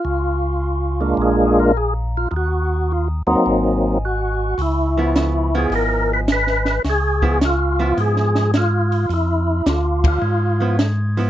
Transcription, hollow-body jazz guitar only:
X:1
M:4/4
L:1/8
Q:"Swing" 1/4=106
K:Dbmix
V:1 name="Hollow-body jazz guitar"
z8 | z8 | z [F,C=E]2 [F,CE]3 z2 | z [F,C=E] z [F,CE]3 z2 |
z4 z [F,C=E] z [F,CE] |]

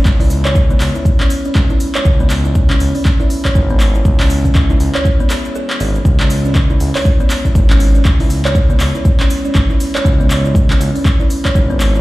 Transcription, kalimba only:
X:1
M:4/4
L:1/16
Q:"Swing 16ths" 1/4=120
K:C#m
V:1 name="Kalimba"
z E z c z B, z E z C z C z E z c | z B, z E z C z C z E z c z B, z E | z C z C z E z c z B, G z G z G z | z C z C z E z c z B, z E z C z C |
z E z c z B, z E z C z C z E z c | z B, z E z C z C z E z c z B, z E |]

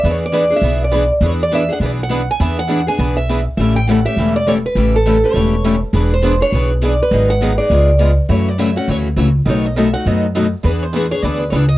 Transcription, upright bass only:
X:1
M:4/4
L:1/8
Q:"Swing" 1/4=204
K:Emix
V:1 name="Upright bass" clef=bass
E,,4 B,,,4 | E,,4 B,,,4 | E,,4 B,,,4 | A,,,4 E,,,4 |
A,,,4 E,,,4 | E,,,4 B,,,4 | G,,,4 C,,4 | F,,4 D,,2 C,,2 |
B,,,4 F,,4 | E,,4 D,,2 C,,2 |]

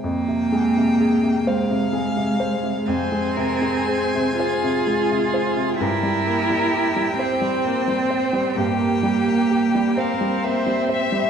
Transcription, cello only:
X:1
M:12/8
L:1/8
Q:3/8=43
K:Cphr
V:1 name="Cello"
B,3 A,3 C3 F3 | =E3 C3 B,3 C3 |]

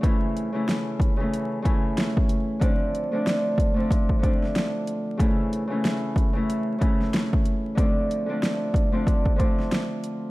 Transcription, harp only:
X:1
M:4/4
L:1/16
Q:"Swing 16ths" 1/4=93
K:Dm
V:1 name="Harp"
[^C,E,A,^CE]3 [C,E,A,CE]4 [C,E,A,CE]3 [C,E,A,CE]4- [C,E,A,CE] z | [D,F,A,CD]3 [D,F,A,CD]4 [D,F,A,CD]3 [D,F,A,CD]4- [D,F,A,CD] z | [^C,E,A,^CE]3 [C,E,A,CE]4 [C,E,A,CE]3 [C,E,A,CE]4- [C,E,A,CE] z | [D,F,A,CD]3 [D,F,A,CD]4 [D,F,A,CD]3 [D,F,A,CD]4- [D,F,A,CD] z |]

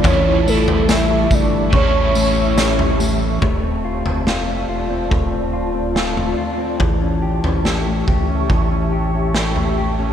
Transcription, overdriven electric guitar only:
X:1
M:4/4
L:1/8
Q:1/4=71
K:Dm
V:1 name="Overdriven electric guitar" clef=bass
[A,,E,G,^CE] [G,E]3 [E,G,CE]4 | z8 | z8 |]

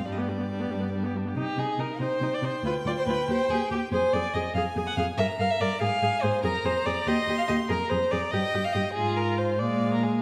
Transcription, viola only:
X:1
M:6/8
L:1/16
Q:3/8=95
K:Cm
V:1 name="Viola"
G, =B, G, B, G, B, G, B, G, B, G, B, | E2 E2 E2 E2 E2 E2 | F2 F2 F2 G2 G2 G2 | A2 A2 A2 A2 A2 A2 |
B2 B2 B2 A2 A2 A2 | [K:Eb] A2 A2 A2 G2 G2 G2 | A2 A2 A2 G2 G2 G2 | F6 A,6 |]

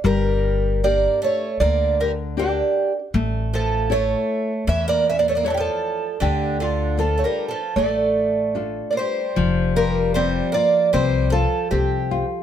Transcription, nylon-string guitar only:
X:1
M:4/4
L:1/8
Q:1/4=78
K:Dm
V:1 name="Nylon-string guitar"
G,2 [DG]2 D,2 [DGB]2 | A,2 [EA^c]2 E,2 [EAc]2 | D,2 [DFA]2 A,2 [DFA]2 | [K:F] F, F C F C F C F |]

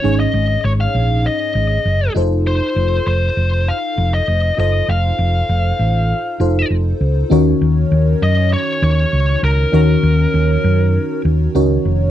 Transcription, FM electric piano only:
X:1
M:4/4
L:1/8
Q:1/4=99
K:Ebdor
V:1 name="FM electric piano"
[DEAd]6- [DEAd] [EF=Ac]- | [EF=Ac]6- [EFAc] [EFAc]- | [EF=Ac]4- [EFAc] [EFAc]3 | [DEGBd]8 |
[DEGBd]6 [DEGBd]2 |]
V:2 name="FM electric piano" clef=bass
A,,3 z4 z | z8 | z8 | E,3 z4 z |
E,3 z4 z |]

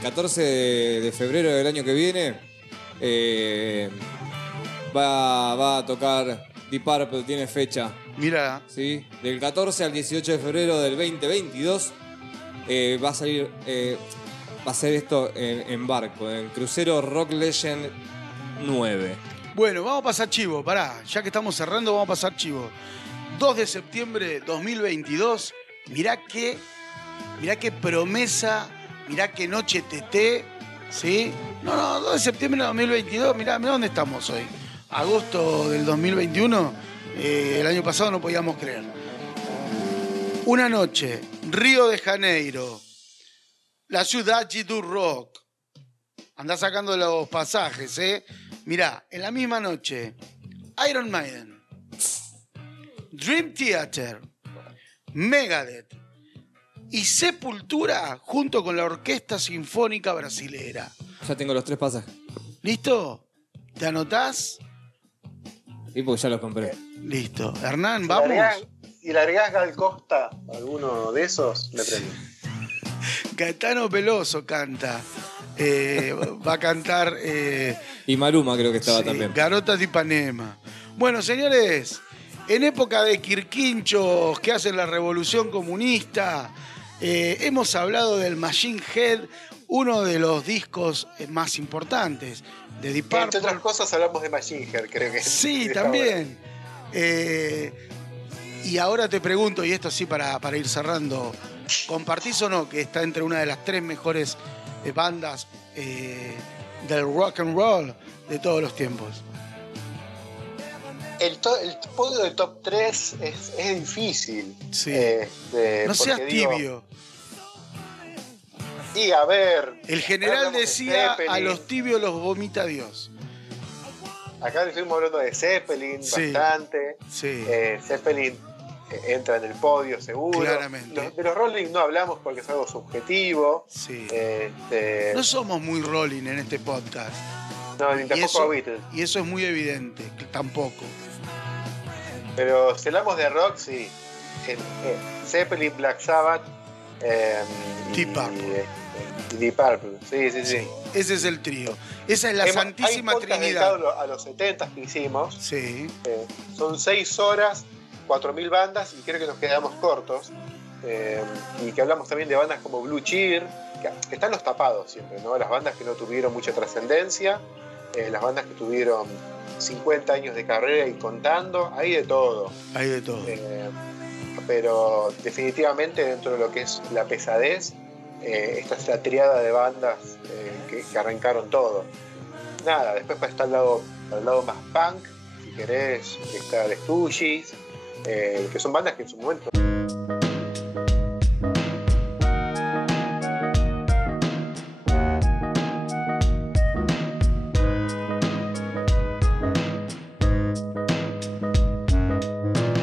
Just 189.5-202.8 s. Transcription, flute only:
X:1
M:4/4
L:1/16
Q:"Swing 16ths" 1/4=90
K:Abdor
V:1 name="Flute"
z16 | g2 a2 a2 g2 z2 f z4 z | g2 a2 a2 g2 z2 e z4 z | z16 |
z16 |]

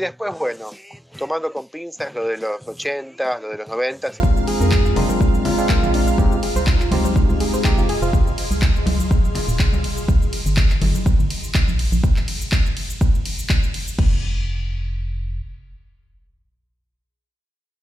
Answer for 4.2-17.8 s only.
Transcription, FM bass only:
X:1
M:4/4
L:1/16
Q:"Swing 16ths" 1/4=123
K:Fdor
V:1 name="FM bass" clef=bass
B,,, z2 F,,3 F,,, z6 B,,,3 | F,,, z2 C,,3 C,, z2 C,, z3 F,,,2 F,,, | F,,, z2 C,,3 C,, z4 E,,,2 C,,3 | C,, z2 G,,,3 G,,, z2 G,,, z3 B,,,2 B,,, |
z16 | F,,,12 z4 | z16 |]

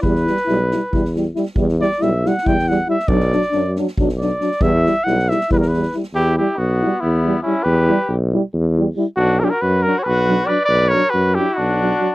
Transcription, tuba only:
X:1
M:7/8
L:1/8
Q:1/4=138
K:none
V:1 name="Tuba" clef=bass
E,,2 B,,,2 E,,3 | E,,2 B,,,2 E,,3 | B,,,2 ^F,,2 B,,,3 | E,,2 B,,,2 E,,3 |
E,,2 B,,,2 E,,3 | E,,2 B,,,2 E,,3 | B,,,2 ^F,,2 B,,,3 | B,,,2 ^F,,2 B,,,3 |]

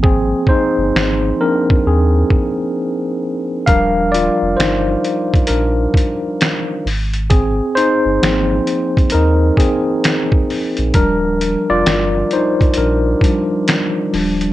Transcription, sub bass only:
X:1
M:4/4
L:1/16
Q:"Swing 16ths" 1/4=66
K:Eb
V:1 name="Sub bass" clef=bass
A,,,2 z G,,, A,,,2 z2 E,,2 z6 | E,,,3 F,,, G,,,2 z2 B,,,2 z4 A,,,2- | A,,,2 z G,,, A,,,2 z2 E,,2 z4 z B,,, | E,,,3 F,,, G,,,2 z2 B,,,2 z4 E,,,2 |]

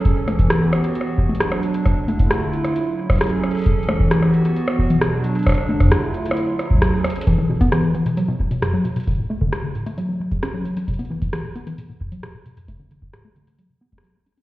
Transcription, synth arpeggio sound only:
X:1
M:4/4
L:1/16
Q:1/4=133
K:Bm
V:1 name="Synth arpeggio sound" clef=bass
z16 | z16 | z16 | z16 |
E, E, B,, B, E, E, E, B,, F, B,, B,, B,, F,, F, B,, B,, | D, A,, A, D, D, D, A,, A, F, F, F, C, C F, F, F, | B,, B, E, E, E, B,, B, E, B,, B,, F,, F, B,, B,, B,, F,, | A, D, D, D, A,, A, D, D, F, C, B, ^G, F, A, C C |]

